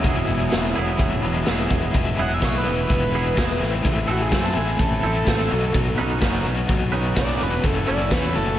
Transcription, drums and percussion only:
0.04 kick, closed hi-hat
0.28 closed hi-hat
0.52 snare, closed hi-hat
0.75 closed hi-hat
0.98 kick, closed hi-hat
1.23 closed hi-hat
1.46 snare, closed hi-hat
1.70 kick, closed hi-hat
1.94 kick, closed hi-hat
2.17 closed hi-hat
2.41 kick, snare, closed hi-hat
2.66 closed hi-hat
2.90 kick, closed hi-hat
3.13 closed hi-hat
3.37 kick, snare, closed hi-hat
3.62 snare, closed hi-hat
3.85 kick, closed hi-hat
4.09 closed hi-hat
4.32 kick, snare, closed hi-hat
4.56 closed hi-hat
4.79 kick, closed hi-hat
5.03 closed hi-hat
5.27 kick, snare, closed hi-hat
5.51 closed hi-hat
5.74 kick, closed hi-hat
5.98 closed hi-hat
6.21 kick, snare, closed hi-hat
6.46 closed hi-hat
6.68 kick, closed hi-hat
6.92 closed hi-hat
7.16 kick, snare, closed hi-hat
7.41 snare, closed hi-hat
7.63 kick, closed hi-hat
7.87 closed hi-hat
8.11 kick, snare, closed hi-hat
8.35 closed hi-hat

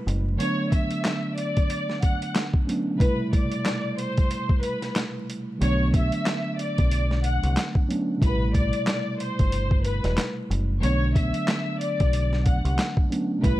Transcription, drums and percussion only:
0.08 closed hi-hat
0.40 closed hi-hat
0.72 kick, closed hi-hat
0.91 closed hi-hat
1.05 snare, clap, closed hi-hat
1.38 closed hi-hat
1.57 kick, closed hi-hat
1.70 closed hi-hat
1.89 snare
2.02 kick, closed hi-hat
2.22 closed hi-hat
2.35 snare, clap, closed hi-hat
2.54 kick
2.69 closed hi-hat
3.00 kick, closed hi-hat
3.33 kick, closed hi-hat
3.52 closed hi-hat
3.66 snare, clap, closed hi-hat
3.98 closed hi-hat
4.17 kick, closed hi-hat
4.31 closed hi-hat
4.49 kick
4.63 closed hi-hat
4.82 snare, closed hi-hat
4.96 snare, clap, closed hi-hat
5.30 closed hi-hat
5.62 closed hi-hat
5.94 kick, closed hi-hat
6.12 closed hi-hat
6.26 snare, clap, closed hi-hat
6.59 closed hi-hat
6.78 kick, closed hi-hat
6.91 closed hi-hat
7.11 snare
7.24 closed hi-hat
7.43 closed hi-hat
7.57 snare, clap, closed hi-hat
7.75 kick
7.90 closed hi-hat
8.22 kick, closed hi-hat
8.54 kick, closed hi-hat
8.73 closed hi-hat
8.87 snare, clap, closed hi-hat
9.20 closed hi-hat
9.39 kick, closed hi-hat
9.52 closed hi-hat
9.71 kick
9.85 closed hi-hat
10.04 snare, closed hi-hat
10.18 snare, clap, closed hi-hat
10.51 closed hi-hat
10.83 closed hi-hat
11.15 kick, closed hi-hat
11.34 closed hi-hat
11.48 snare, clap, closed hi-hat
11.81 closed hi-hat
12.00 kick, closed hi-hat
12.13 closed hi-hat
12.33 snare
12.46 kick, closed hi-hat
12.65 closed hi-hat
12.79 snare, clap, closed hi-hat
12.97 kick
13.12 closed hi-hat
13.44 kick, closed hi-hat

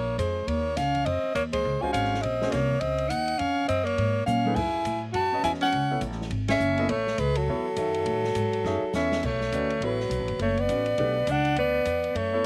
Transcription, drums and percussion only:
0.19 hi-hat pedal, ride
0.48 ride
0.77 snare, hi-hat pedal, ride
0.95 kick, ride
1.06 ride
1.35 hi-hat pedal, ride
1.53 kick, ride
1.83 kick
1.94 hi-hat pedal, ride
2.05 snare
2.14 snare
2.23 ride
2.42 snare
2.52 snare, hi-hat pedal, ride
2.70 kick
2.81 ride
2.98 ride
3.10 hi-hat pedal, ride
3.28 ride
3.39 ride
3.69 hi-hat pedal, ride
3.87 ride
3.98 ride
4.27 hi-hat pedal, mid tom
4.45 mid tom
4.56 kick, crash
4.85 hi-hat pedal, ride
5.14 ride
5.44 hi-hat pedal, ride
5.54 snare
5.61 snare, ride
5.72 ride
6.01 hi-hat pedal, ride
6.12 snare
6.21 snare
6.31 ride
6.48 snare, ride
6.60 hi-hat pedal
6.78 ride
6.89 ride
7.07 snare
7.18 hi-hat pedal, ride
7.35 ride
7.76 hi-hat pedal, ride
7.94 ride
8.06 ride
8.24 snare
8.35 hi-hat pedal, ride
8.53 ride
8.65 snare
8.93 snare, hi-hat pedal
9.12 snare
9.23 kick, crash
9.41 snare
9.52 hi-hat pedal, ride
9.70 ride
9.82 ride
10.00 snare
10.11 hi-hat pedal, ride
10.28 ride
10.39 ride
10.57 ride
10.69 hi-hat pedal, ride
10.86 ride
10.98 ride
11.27 hi-hat pedal, ride
11.45 ride
11.56 ride
11.85 hi-hat pedal, ride
12.04 ride
12.16 ride

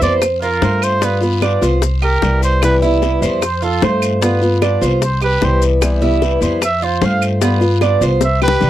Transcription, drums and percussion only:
0.02 short guiro, maracas
0.22 high bongo, long guiro, claves, maracas
0.42 maracas
0.62 high bongo, low bongo, short guiro, maracas
0.82 short guiro, claves, maracas
1.02 high bongo, long guiro, maracas
1.22 high bongo, maracas
1.42 high bongo, short guiro, claves, maracas
1.62 high bongo, short guiro, maracas
1.82 high bongo, long guiro, maracas
2.02 claves, maracas
2.22 high bongo, low bongo, short guiro, maracas
2.42 high bongo, short guiro, maracas
2.62 high bongo, long guiro, claves, maracas
2.83 maracas
3.02 high bongo, short guiro, maracas
3.22 short guiro, maracas
3.42 high bongo, long guiro, claves, maracas
3.62 maracas
3.82 high bongo, low bongo, short guiro, maracas
4.02 short guiro, claves, maracas
4.22 high bongo, long guiro, maracas
4.42 high bongo, maracas
4.62 high bongo, short guiro, claves, maracas
4.82 high bongo, short guiro, maracas
5.02 high bongo, long guiro, maracas
5.22 claves, maracas
5.42 high bongo, low bongo, short guiro, maracas
5.62 high bongo, short guiro, maracas
5.82 high bongo, long guiro, claves, maracas
6.02 maracas
6.22 high bongo, short guiro, maracas
6.42 short guiro, maracas
6.61 high bongo, long guiro, claves, maracas
6.83 maracas
7.02 high bongo, low bongo, short guiro, maracas
7.21 short guiro, claves, maracas
7.42 high bongo, long guiro, maracas
7.61 high bongo, maracas
7.81 high bongo, short guiro, claves, maracas
8.01 high bongo, short guiro, maracas
8.21 high bongo, long guiro, maracas
8.42 claves, maracas
8.48 low bongo
8.61 low bongo, short guiro, maracas

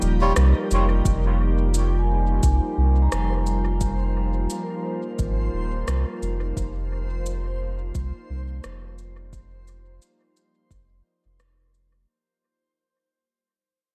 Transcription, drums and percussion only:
0.02 cabasa
0.36 cross-stick, cabasa
0.71 cabasa
1.05 kick, cabasa
1.74 cabasa
2.43 kick, cabasa
3.12 cross-stick, cabasa
3.46 cabasa
3.81 kick, cabasa
4.50 cabasa
5.19 kick, cabasa
5.88 cross-stick, cabasa
6.23 cabasa
6.57 kick, cabasa
7.26 cabasa
7.95 kick, cabasa
8.64 cross-stick, cabasa
8.98 cabasa
9.33 kick, cabasa
9.68 cabasa
10.02 cabasa
10.37 cabasa
10.71 kick, cabasa
11.40 cross-stick, cabasa
11.74 cabasa

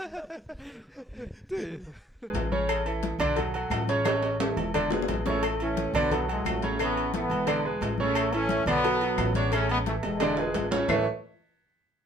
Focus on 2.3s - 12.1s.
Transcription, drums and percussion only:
2.35 cowbell, high conga, low timbale, low agogo
2.52 high conga
2.69 cowbell, low agogo, claves
2.86 high conga, low agogo
3.03 cowbell, high conga, low timbale
3.20 high conga, low conga, low agogo, claves
3.36 cowbell, high conga, low conga, low agogo
3.54 high conga, low agogo
3.71 cowbell, high conga, low timbale, low agogo, claves
3.88 cowbell, high conga
4.05 cowbell, high conga, high timbale, low agogo, claves
4.23 high timbale, low agogo
4.40 cowbell, high conga, high timbale
4.57 low timbale, low agogo
4.74 cowbell, low conga, low agogo, claves
4.90 high bongo, low timbale
5.02 high bongo
5.08 cowbell, low conga, low agogo
5.14 low bongo
5.26 low bongo, low conga, low timbale
5.43 cowbell, high conga, low agogo, claves
5.60 high conga, low agogo
5.77 cowbell, high conga, low timbale
5.94 high conga, low conga, low agogo, claves
6.11 cowbell, high conga, low conga, low agogo
6.28 high conga, low agogo
6.45 cowbell, high conga, low timbale, low agogo, claves
6.62 cowbell, high conga
6.79 cowbell, high conga, low agogo, claves
6.97 high conga, low agogo
7.14 cowbell, high conga, low timbale
7.31 high conga, low agogo
7.47 cowbell, high conga, low agogo, claves
7.65 high conga
7.81 cowbell, high conga, low timbale, low agogo
7.98 high conga
8.15 cowbell, low agogo, claves
8.33 high conga, low agogo
8.49 cowbell, high conga, low timbale
8.66 high conga, low conga, low agogo, claves
8.84 cowbell, low agogo
9.01 high conga, low agogo
9.18 cowbell, high conga, low timbale, low agogo, claves
9.34 cowbell, high conga
9.52 cowbell, low agogo, claves
9.69 high conga, low agogo
9.86 cowbell, high conga, low timbale
10.03 high timbale, low agogo
10.20 cowbell, high conga, high timbale, low agogo, claves
10.37 high conga, low timbale
10.54 cowbell, high conga, low timbale, low agogo
10.72 high conga, low timbale
10.88 low bongo, low conga, low timbale, claves

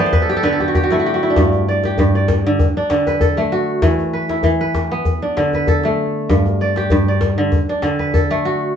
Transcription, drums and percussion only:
0.13 djembe slap, djembe bass
0.44 djembe slap
0.60 djembe tone
0.74 djembe slap, djembe bass
0.90 djembe slap
1.36 djembe slap, djembe bass
1.53 djembe tone
1.83 djembe slap
1.98 djembe bass
2.28 djembe slap, djembe tone
2.59 djembe slap, djembe bass
2.76 djembe slap
2.90 djembe slap
3.07 djembe slap, djembe tone
3.21 djembe bass
3.37 djembe slap
3.82 djembe slap, djembe bass
3.99 djembe tone
4.29 djembe slap
4.43 djembe bass
4.75 djembe slap, djembe tone
5.05 djembe slap, djembe bass
5.22 djembe slap
5.37 djembe slap
5.53 djembe slap, djembe tone
5.67 djembe bass
5.83 djembe slap
6.30 djembe slap, djembe bass
6.46 djembe tone
6.76 djembe slap
6.90 djembe bass
7.21 djembe slap, djembe tone
7.52 djembe slap, djembe bass
7.68 djembe slap
7.82 djembe slap
7.99 djembe slap, djembe tone
8.14 djembe bass
8.31 djembe slap

